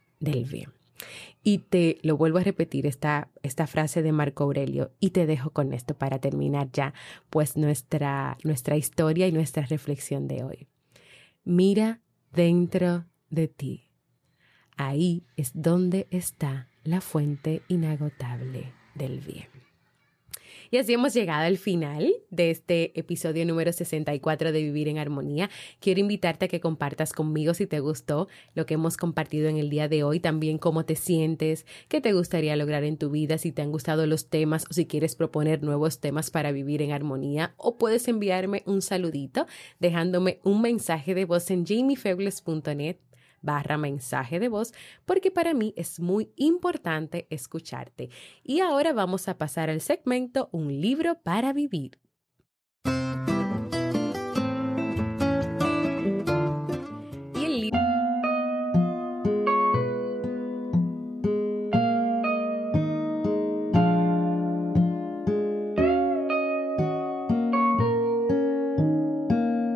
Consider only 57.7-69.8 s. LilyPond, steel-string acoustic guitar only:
\new Staff \with { instrumentName = "Steel-string acoustic guitar" } { \clef bass \time 4/4 \key ees \minor \tempo 4 = 60 << { ces'4 f'8 aes4 ces'4 aes8 | bes4 ees'8 aes8 <f aes d' f'>4 f'8 aes8 | des'4 ges'8 bes4 des'4 bes8 | } \\ { f,4 f4 ces4 f4 | bes,4 ees4 bes,4 f4 | ees,4 ees4 bes,4 ees4 | } >> }